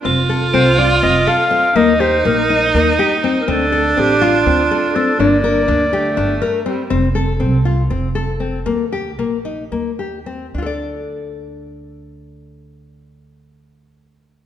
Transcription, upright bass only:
\new Staff \with { instrumentName = "Upright bass" } { \clef bass \time 7/8 \key d \phrygian \tempo 4 = 122 f,,4 c,4 f,,8 r4 | ees,4 bes,,4 ees,8 r4 | d,4 a,,4 d,8 r4 | g,,4 d,4 g,,8 r4 |
f,,4 c,4 f,,4. | ees,4 bes,,4 ees,4. | d,2.~ d,8~ | d,2.~ d,8 | }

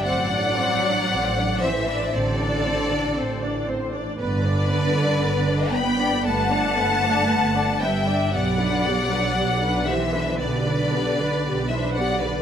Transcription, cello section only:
\new Staff \with { instrumentName = "Cello section" } { \clef bass \time 4/4 \key g \major \tempo 4 = 58 fis4. e8 d4. r8 | d4. b8 a4. g8 | fis4. e8 d4~ d16 e16 fis16 d16 | }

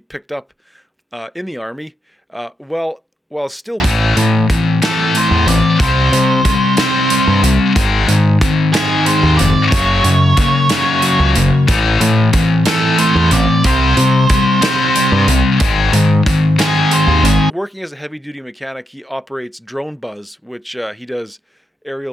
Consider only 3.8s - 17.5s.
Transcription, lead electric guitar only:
\new Staff \with { instrumentName = "Lead electric guitar" } { \time 6/8 \key a \phrygian \tempo 4. = 61 r4. a'8 c''8 d''8 | c''2~ c''8 r8 | r4. aes'8 c''8 d''8 | des''2~ des''8 r8 |
r4. a'8 c''8 d''8 | c''2~ c''8 r8 | r4. aes'8 c''8 aes'8 | }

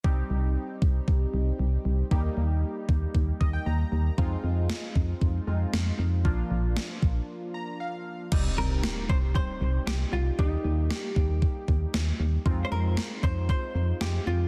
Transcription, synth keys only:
\new Staff \with { instrumentName = "Synth keys" } { \time 4/4 \key c \minor \tempo 4 = 116 << { r1 | r2 r8 ees''16 g''16 bes''4 | r1 | r2 r8 bes''8 f''4 |
r1 | r1 | r1 | } \\ { <g c' ees' g'>1 | <g bes ees' g'>1 | <aes c' ees' f'>2~ <aes c' ees' f'>8 <aes c' ees' f'>4. | <f bes d' f'>1 |
<g c' ees' g'>1 | <g bes ees' g'>1 | <aes c' ees' f'>2. <aes c' ees' f'>4 | } >> }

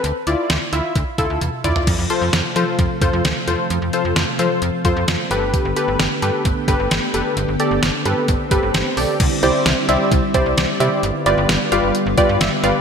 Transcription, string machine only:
\new Staff \with { instrumentName = "String machine" } { \time 4/4 \key f \lydian \tempo 4 = 131 << { r1 | <f a f'>1~ | <f a f'>2.~ <f a f'>8 <a b g'>8~ | <a b g'>1~ |
<a b g'>1 | <g c' e'>1 | <g b f'>1 | } \\ { r1 | c1~ | c2.~ c8 d8~ | d1~ |
d1 | d1~ | d1 | } >> }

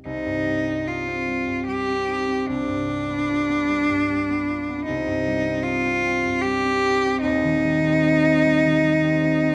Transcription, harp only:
<<
  \new Staff \with { instrumentName = "Harp" } { \time 3/4 \key c \minor \tempo 4 = 75 << { c'''2. | r2. | r2. | r2. | } \\ { <c'' g''>2.~ | <c'' g''>2. | r2. | r2. | } >> }
  \new Staff \with { instrumentName = "Harp" } { \time 3/4 \key c \minor <c, g c' ees'>16 g,16 g16 c'16 ees'16 c'16 g16 g,16 g16 c'16 ees'16 c'16 | c,16 g,16 g16 b16 f'16 b16 g16 g,16 g16 b16 f'16 b16 | c,16 g,16 g16 c'16 ees'16 c'16 g16 g,16 g16 c'16 ees'16 c'16 | <ees,, ees,>16 ees16 g16 c'16 ees'16 c'16 g16 ees16 g16 c'16 ees'16 c'16 | }
>>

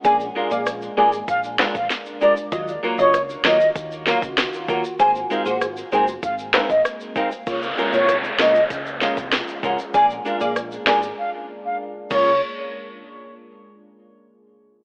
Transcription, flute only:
\new Staff \with { instrumentName = "Flute" } { \time 4/4 \key des \major \tempo 4 = 97 aes''16 r16 f''16 f''16 r8 aes''16 r16 f''16 r8 f''16 r8 d''16 r16 | r8. des''8 r16 ees''8 r8 f''16 r8. ges''16 r16 | aes''16 r16 f''16 ges''16 r8 aes''16 r16 f''16 r8 ees''16 r8 f''16 r16 | r8. des''8 r16 ees''8 r8 f''16 r8. ges''16 r16 |
aes''16 r16 f''16 f''16 r8 aes''16 r16 f''16 r8 f''16 r8 des''8 | r1 | }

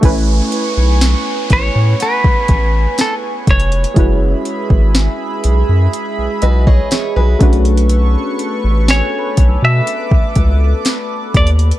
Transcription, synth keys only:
\new Staff \with { instrumentName = "Synth keys" } { \time 4/4 \key a \lydian \tempo 4 = 61 << { r1 | r2 r8 <b' dis''>16 cis''8 <gis' b'>8 r16 | r1 | } \\ { <a cis' e' b' gis''>1 | <gis cis' e' fis' b'>2.~ <gis cis' e' fis' b'>8 <a cis' d' fis' b'>8~ | <a cis' d' fis' b'>2.~ <a cis' d' fis' b'>8 r8 | } >> }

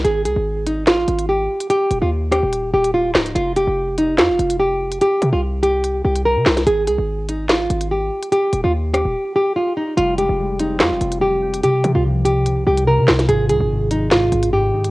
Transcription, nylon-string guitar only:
\new Staff \with { instrumentName = "Nylon-string guitar" } { \time 4/4 \key f \minor \tempo 4 = 145 aes'8 aes'4 ees'8 f'4 g'4 | g'8. f'16 r8 g'4 g'8 f'8 ees'8 | f'8 g'4 ees'8 f'4 g'4 | g'8. f'16 r8 g'4 g'8 bes'4 |
aes'8 aes'4 ees'8 f'4 g'4 | g'8. f'16 r8 g'4 g'8 f'8 ees'8 | f'8 g'4 ees'8 f'4 g'4 | g'8. f'16 r8 g'4 g'8 bes'4 |
aes'8 aes'4 ees'8 f'4 g'4 | }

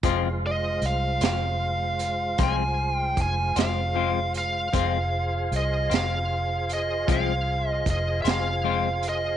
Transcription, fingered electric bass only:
\new Staff \with { instrumentName = "Fingered electric bass" } { \clef bass \time 12/8 \key f \minor \tempo 4. = 51 f,,4 c,8 f,,4. c,4 f,,8 f,,4. | f,,4 c,8 f,,4. c,4 f,,8 f,,4. | }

